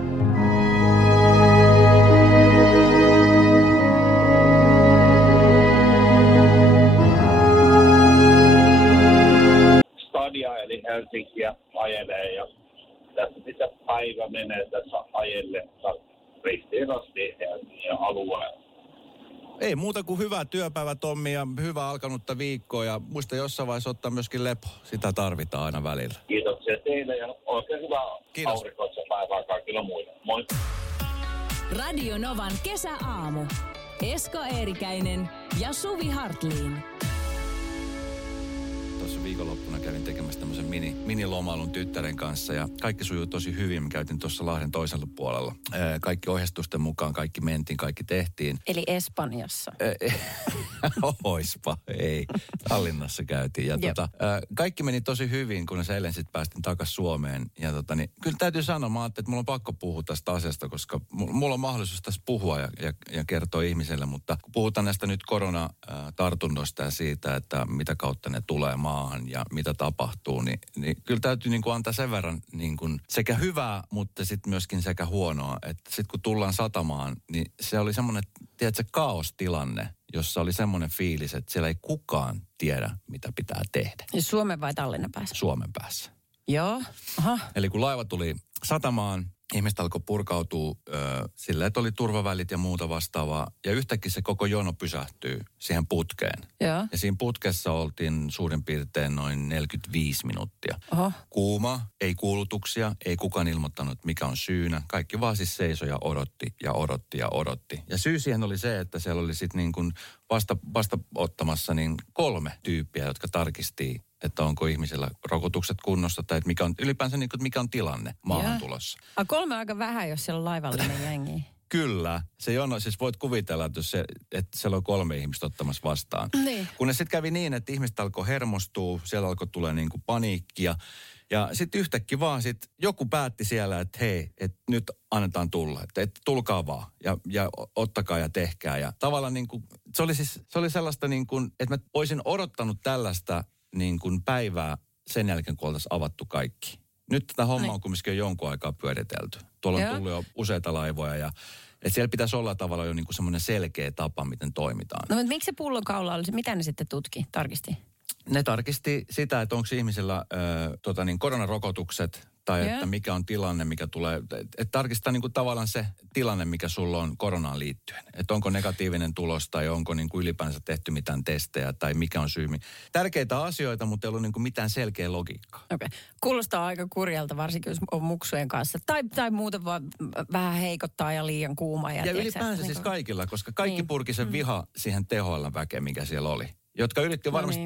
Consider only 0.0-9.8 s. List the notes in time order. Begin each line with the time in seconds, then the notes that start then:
Already playing: F1 F2 C3 G#3 C4 F4 G#4 C5
0.19 G#2
0.24 G#3
0.29 B3
0.33 G#2 G#4 B5
0.37 G#1 G#2 G#3 B3 G#4 D#5 G#5
0.82 D#3
1.24 B3 D#4 G#4
1.68 B3
2.10 G#2 D#4 D#5
2.53 D#3
2.96 B3 D#4 G#4
3.38 B3
3.80 G#1 G#2 G#3 B3 C#4 G#4 C#5 D#5 B5
4.22 D#3
4.64 B3 D#4 G#4
5.07 B3
5.48 G#2 B3 B4
5.92 D#3
6.35 B3 D#4 G#4
6.77 B3
6.98 F2 E4 E5
7.06 G#3
7.11 C4
7.15 F2 G#4
7.19 F1 F2 G#3 C4 G#4 F5 G#5
7.62 C3
8.05 C4 F4 G#4
8.46 C4
8.87 F2 F4 F5
9.31 C3
9.71 C4 F4 G#4